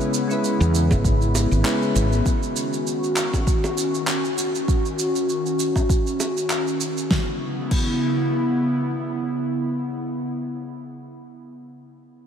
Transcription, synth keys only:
Already playing: G#3 C#4 E4 B4
0.28 G#3 C#4 E4
0.33 B4
1.64 G#3 C#4 E4 B4

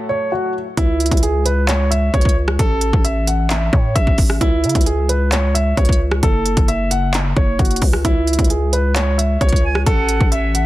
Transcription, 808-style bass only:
0.77 C#2
1.11 C#2
2.14 C#2
2.59 A1
2.93 A1
3.73 A2
3.96 A1
4.41 C#2
4.64 C#3
4.75 C#2
5.77 C#2
6.23 F#1
6.57 F#1
7.37 F#1
7.59 F#1
7.82 C#2
8.05 C#2
8.39 C#2
9.41 C#2
9.86 A1
10.21 A1

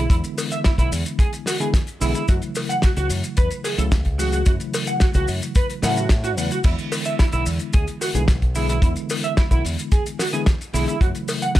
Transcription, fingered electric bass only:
0.10 E2
0.78 B1
0.92 E2
2.01 B1
2.29 F#2
2.97 C#2
3.10 F#2
3.38 E2
3.78 C#2
4.47 F#2
5.15 C#2
5.28 F#2
5.83 A2
6.37 E2
6.64 E2
7.33 B1
7.46 E2
7.74 D2
8.15 B1
8.82 E2
9.51 B1
9.65 E2
10.74 B1
11.01 F#2

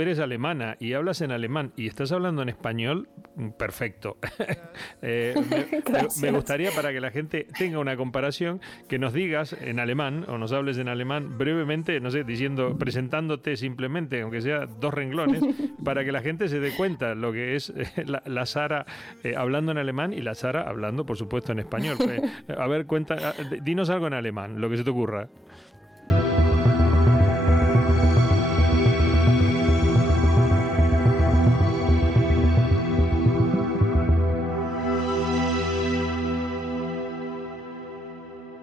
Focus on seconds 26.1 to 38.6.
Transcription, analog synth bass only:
26.10 G2
26.38 E2
26.51 E2
26.65 B2
26.79 E2
26.93 E2
27.06 B2
27.20 G2
27.48 E2
27.61 E2
27.75 B2
27.89 E2
28.03 E2
28.17 B2
28.30 G2
28.58 E2
28.72 E2
28.86 B2
28.99 E2
29.13 E2
29.27 B2
29.40 G2
29.68 E2
29.82 E2
29.95 B2
30.09 E2
30.23 E2
30.37 B2
30.51 G2
30.78 E2
30.92 E2
31.05 B2
31.19 E2
31.33 E2
31.46 B2
31.60 G2
31.88 E2
32.02 E2
32.16 B2
32.29 E2
32.43 E2
32.57 B2
32.71 G2
32.98 E2
33.12 E2
33.26 B2
33.40 B2
33.54 G3
33.81 A2
33.95 E2
34.08 E2

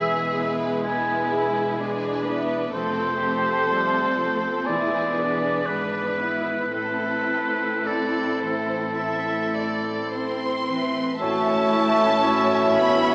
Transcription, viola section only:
Already playing: G#3 B3
0.86 B3
1.34 E4
1.81 G#3 D4
2.27 B3
2.75 A3 C4
3.23 C4
3.72 G3 C4
4.19 A3
4.67 B3 E4
5.16 D4
5.67 D4
6.20 E4
6.74 C4 E4
11.20 C#4 E4

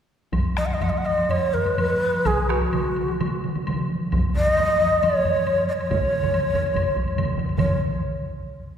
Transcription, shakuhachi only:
0.57 D#5
0.65 F#5
0.73 D#5
0.82 F#5
0.89 D#5
0.97 F#5
1.05 D#5
1.30 C#5
1.53 B4
2.26 G#4
2.49 F#4
4.36 D#5
5.02 C#5
5.68 D#5
5.72 C#5
7.58 C#5

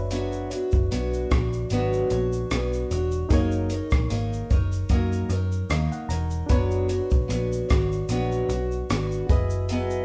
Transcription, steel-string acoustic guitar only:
Already playing: D4 F#4 C#5
0.11 F#3 B3 D4 F#4 C#5
0.50 D4 F#4 C#5
0.91 B3 D4 F#4 C#5
1.30 D4 F#4 C#5
1.71 F#3 B3 D4 F#4 C#5
2.12 D4 F#4 C#5
2.51 B3 D4 F#4 C#5
2.91 D4 F#4 C#5
3.31 F#3 A#3 D#4 A#4 C#5
3.71 D#4 A#4 C#5
4.10 A#3 D#4 A#4 C#5
4.50 D#4 A#4 C#5
4.91 F#3 A#3 D#4 A#4 C#5
5.31 D#4 A#4 C#5
5.70 A#3 D#4 A#4 C#5
6.10 D#4 A#4 C#5
6.50 F#3 B3 D4 F#4 C#5
6.88 D4 F#4 C#5
7.28 B3 D4 F#4 C#5
7.69 D4 F#4 C#5
8.10 F#3 B3 D4 F#4 C#5
8.49 D4 F#4 C#5
8.90 B3 D4 F#4 C#5
9.30 E4 G#4 D#5
9.70 F#3 B3 E4 G#4 D#5

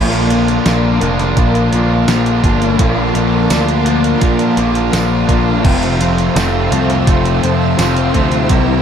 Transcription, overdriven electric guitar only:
Already playing: A#2 D3 A#3 D4
0.00 F4
0.30 A#3 D4 F4
0.65 D3 A#3 D4 F4
1.00 A#3 D4 F4
1.36 A#2 D3 A#3 D4 F4
1.71 A#3 D4 F4
2.07 D3 A#3 D4 F4
2.42 A#3 D4 F4
2.78 A#2 D3 A#3 D4 F4
3.14 A#3 D4 F4
3.50 D3 A#3 D4 F4
3.85 A#3 D4 F4
4.20 A#2 D3 A#3 D4 F4
4.56 A#3 D4 F4
4.92 D3 A#3 D4 F4
5.28 A#3 D4 F4
5.64 F2 C3 F3 A3 C4 F4
5.99 F3 A3 C4 F4
6.35 F3 A3 C4 F4
6.71 F3 A3 C4 F4
7.07 F2 C3 F3 A3 C4 F4
7.43 F3 A3 C4 F4
7.79 F3 A3 C4 F4
8.14 A3 C4 F4
8.18 F3
8.49 C3 G3 A#3 E4 G4

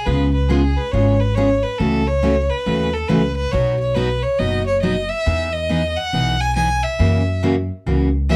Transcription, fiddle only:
0.05 B4
0.34 B4
0.49 G#4
0.76 B4
0.92 C#5
1.20 B4
1.35 C#5
1.63 B4
1.78 A4
2.07 C#5
2.50 B4
2.93 A4
3.08 B4
3.36 B4
3.51 C#5
3.80 C#5
3.95 B4
4.23 C#5
4.38 D#5
4.66 C#5
4.82 D#5
5.09 E5
5.53 D#5
5.97 F#5
6.40 G#5
6.55 G#5
6.83 E5
8.29 E5

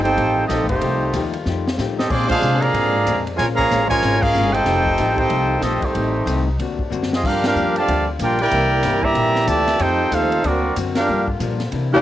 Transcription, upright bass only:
Already playing: G1
0.17 A1
0.49 A#1
0.61 A1
0.71 F1
0.82 C2
1.13 D#2
1.46 F2
1.78 A2
2.10 A#2
2.41 C3
2.73 G#2
3.06 F2
3.39 A#1
3.71 A1
4.02 G#1
4.35 G1
4.66 F1
4.98 A1
5.30 C2
5.61 A#1
5.82 muted upright bass stroke
5.95 A1
6.26 C2
6.58 D2
6.91 F#2
7.24 G2
7.55 F2
7.88 D2
8.19 A#1
8.51 C2
8.83 G1
9.15 A#1
9.47 D2
9.80 F2
10.11 D#2
10.44 D2
10.76 F#2
11.09 G2
11.40 A#2
11.72 C3

